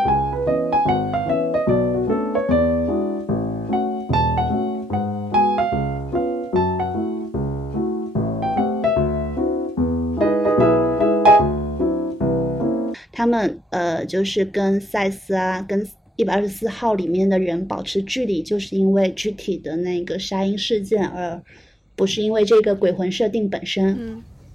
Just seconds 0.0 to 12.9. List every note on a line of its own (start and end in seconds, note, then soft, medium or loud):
0.05 0.40 C#2 medium
0.05 0.32 G#5 medium
0.33 0.46 B4 medium
0.46 0.73 E3 medium
0.46 0.73 B3 soft
0.46 0.74 C#4 medium
0.46 0.71 D#5 medium
0.72 0.86 G#5 loud
0.85 1.21 G#1 medium
0.85 1.12 F#5 loud
1.13 1.27 F5 medium
1.26 1.53 E3 medium
1.26 1.54 B3 soft
1.26 1.54 C#4 medium
1.26 1.53 E5 medium
1.54 1.67 D#5 medium
1.67 2.02 B1 medium
1.67 2.02 B2 medium
1.67 1.93 D5 medium
1.94 2.08 F#4 medium
2.07 2.34 A3 medium
2.07 2.35 B3 soft
2.07 2.35 C#4 soft
2.07 2.35 D4 medium
2.07 2.34 A4 medium
2.35 2.48 C#5 medium
2.48 2.83 E2 medium
2.48 3.19 D5 medium
2.88 3.15 G#3 medium
2.88 3.16 D4 medium
2.88 3.16 E4 soft
2.88 3.16 F#4 medium
3.29 3.64 A1 medium
3.69 3.96 A3 medium
3.69 3.97 C#4 soft
3.69 3.97 F#4 medium
3.73 4.09 F#5 medium
4.09 4.44 E1 medium
4.13 4.37 A5 loud
4.38 4.74 F#5 loud
4.50 4.77 A3 medium
4.50 4.77 C#4 soft
4.50 4.78 F#4 medium
4.90 5.25 G#2 medium
4.90 5.30 F#5 medium
5.31 5.59 G#3 medium
5.31 5.59 B3 soft
5.31 5.59 F#4 medium
5.31 5.58 G#5 loud
5.58 5.95 F5 loud
5.72 6.07 C#2 medium
6.12 6.39 B3 medium
6.12 6.40 C#4 medium
6.12 6.40 F4 medium
6.12 6.52 F5 medium
6.53 6.88 F#2 medium
6.53 6.88 F#3 medium
6.53 6.80 A5 medium
6.80 7.17 F#5 medium
6.94 7.21 A3 medium
6.94 7.21 E4 soft
6.94 7.21 F#4 medium
7.34 7.69 C#2 medium
7.74 8.01 A3 medium
7.74 8.02 E4 soft
7.74 8.02 F#4 medium
8.15 8.50 A1 medium
8.15 8.50 A2 medium
8.42 8.56 G5 medium
8.56 8.83 A3 medium
8.56 8.84 C4 soft
8.56 8.84 G4 medium
8.56 8.82 F#5 medium
8.84 9.34 E5 loud
8.96 9.31 D2 medium
9.37 9.64 C4 medium
9.37 9.64 D4 medium
9.37 9.64 E4 medium
9.37 9.64 F#4 medium
9.77 10.12 E2 medium
10.17 10.44 G#3 medium
10.17 10.20 D#4 medium
10.17 10.45 E4 medium
10.17 10.44 G#4 medium
10.21 10.44 D#4 medium
10.21 10.44 B4 medium
10.21 10.43 D#5 medium
10.45 10.59 D#4 medium
10.45 10.59 G#4 medium
10.45 10.58 B4 medium
10.45 10.58 D#5 medium
10.58 10.93 B1 medium
10.58 10.97 E4 medium
10.58 10.97 G#4 medium
10.58 10.97 B4 medium
10.58 10.97 E5 loud
10.98 11.26 G#3 medium
10.98 11.26 D#4 medium
10.98 11.26 E4 medium
10.98 11.25 G#4 medium
10.98 11.25 B4 medium
10.98 11.24 E5 medium
11.25 11.34 G#4 medium
11.25 11.34 D#5 medium
11.25 11.34 E5 medium
11.25 11.34 G#5 loud
11.39 11.74 D2 medium
11.79 12.07 F#3 medium
11.79 12.07 C4 medium
11.79 12.07 D4 medium
11.79 12.07 E4 medium
12.20 12.55 C2 medium
12.20 12.55 E3 medium
12.60 12.87 A#3 medium
12.60 12.87 C4 medium
12.60 12.88 C#4 medium
12.60 12.88 E4 medium